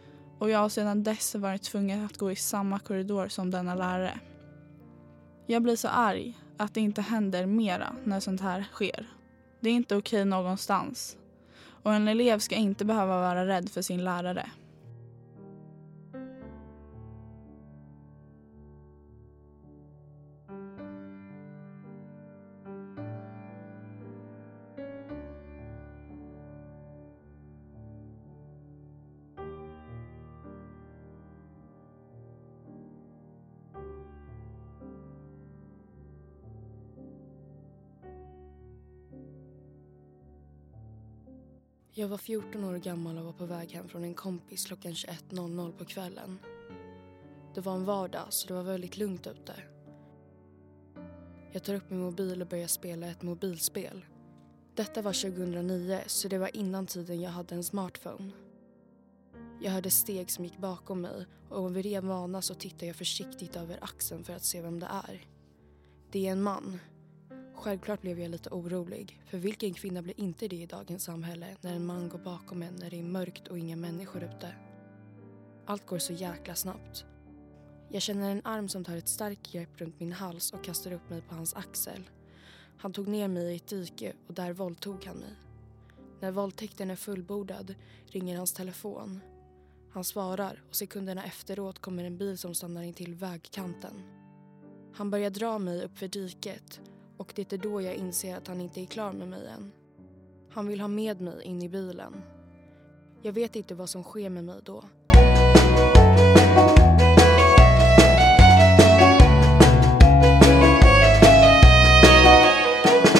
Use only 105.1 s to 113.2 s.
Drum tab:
HH |----p-------p---|----p-------p---|----p-------p---|----p-------p---|
SD |o-o-o-o-o-o-o-oo|o-o-o-o-o-o-o-o-|ooo-o-o-o-o-o-o-|o-o-o-o-o-ooo-o-|
BD |o-------o-------|o-------o-------|o-------o-------|o-------o-------|

HH |----p-----------|
SD |o-o-o-o-----o-oo|
BD |o---------------|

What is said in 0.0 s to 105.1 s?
och jag har sedan dess varit tvungen att gå i samma korridor som denna lärare. Jag blir så arg att det inte händer mera när sånt här sker. Det är inte okej någonstans. Och en elev ska inte behöva vara rädd för sin lärare. Jag var 14 år gammal och var på väg hem från en kompis klockan 21.00 på kvällen. Det var en vardag så det var väldigt lugnt ute. Jag tar upp min mobil och börjar spela ett mobilspel. Detta var 2009 så det var innan tiden jag hade en smartphone. Jag hörde steg som gick bakom mig och vid ren vana så tittar jag försiktigt över axeln för att se vem det är. Det är en man Självklart blev jag lite orolig, för vilken kvinna blir inte det i dagens samhälle när en man går bakom en när det är mörkt och inga människor ute? Allt går så jäkla snabbt. Jag känner en arm som tar ett starkt grepp runt min hals och kastar upp mig på hans axel. Han tog ner mig i ett dike och där våldtog han mig. När våldtäkten är fullbordad ringer hans telefon. Han svarar och sekunderna efteråt kommer en bil som stannar in till vägkanten. Han börjar dra mig upp för diket och det är då jag inser att han inte är klar med mig än. Han vill ha med mig in i bilen. Jag vet inte vad som sker med mig då.